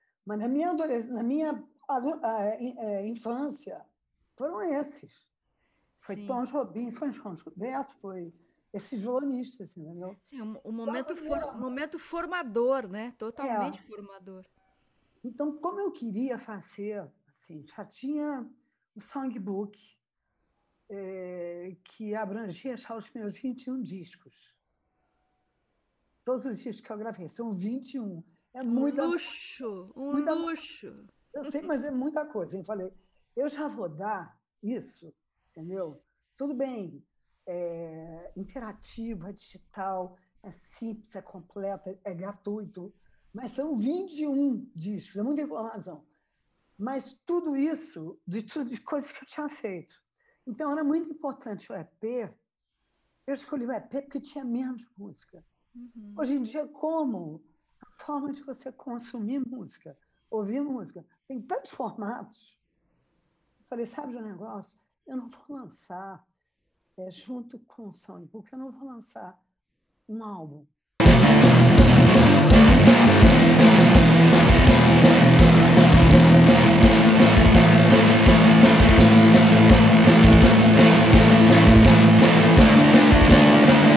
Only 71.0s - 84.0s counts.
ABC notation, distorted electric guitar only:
X:1
M:4/4
L:1/16
Q:1/4=166
K:A
V:1 name="Distorted electric guitar" clef=bass
[E,,B,,] [E,,B,,] [D,A,D]2 [E,,B,,] [E,,B,,]2 [E,,B,,] [E,,B,,] [E,,B,,] [E,,B,,] [B,,F,] [E,,B,,] [=G,,D,] z2 | [D,A,D]2 [E,,B,,] [=G,,D,] [^A,,=F,^A,]2 [G,,D,=G,]2 [=A,,E,] [E,,B,,E,]3 [A,,E,=A,]2 [E,,B,,] [^A,,F,] | [E,,B,,E,]2 [B,,E,]2 [E,,B,,E,]2 [B,,E,]2 [E,,B,,E,]4 [E,,B,,E,]2 [B,,E,]2 | [E,,B,,E,]2 [B,,E,]2 [E,,B,,E,]2 [B,,E,]2 [E,,B,,E,]4 [E,,B,,E,]2 [B,,E,]2 |
[A,,E,A,]2 [E,A,]2 [A,,E,A,]2 [E,A,]2 [A,,E,A,]4 [A,,E,A,]2 [E,A,]2 | [A,,E,A,]2 [E,A,]2 [A,,E,A,]2 [E,A,]2 [A,,E,A,]4 [A,,E,A,]2 [E,A,]2 | [A,,E,A,]2 [E,A,]2 [A,,E,A,]2 [E,A,]2 [A,,E,A,]4 [A,,E,A,]2 [E,A,]2 | [A,,E,A,]2 [E,A,]2 [A,,E,A,]2 [E,A,]2 [A,,E,A,]4 [A,,E,A,]2 [E,A,]2 |
[D,A,D]2 [A,D]2 [D,A,D]2 [A,D]2 [D,A,D]4 [D,A,D]2 [A,D]2 |]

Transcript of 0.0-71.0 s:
Mas na minha, na minha é, infância foram esses. Foi Sim. Tom Jobim, foi João Gilberto, foi esses violonistas, entendeu? Sim, um, um momento, for, um momento formador, né? Totalmente é. formador. Então, como eu queria fazer Assim, já tinha o songbook, é, que abrangia já os meus 21 discos. Todos os discos que eu gravei, são 21. É muita, um luxo, um muita, luxo. Eu sei, mas é muita coisa. Eu falei, eu já vou dar isso, entendeu? Tudo bem, é interativo, é digital, é simples, é completo, é gratuito, mas são 21 discos, é muita informação. Mas tudo isso, de tudo de coisas que eu tinha feito. Então era muito importante o EP. Eu escolhi o EP porque tinha menos música. Uhum. Hoje em dia, como forma de você consumir música, ouvir música, tem tantos formatos. Eu falei, sabe de um negócio? Eu não vou lançar é, junto com o Songbook, eu não vou lançar um álbum.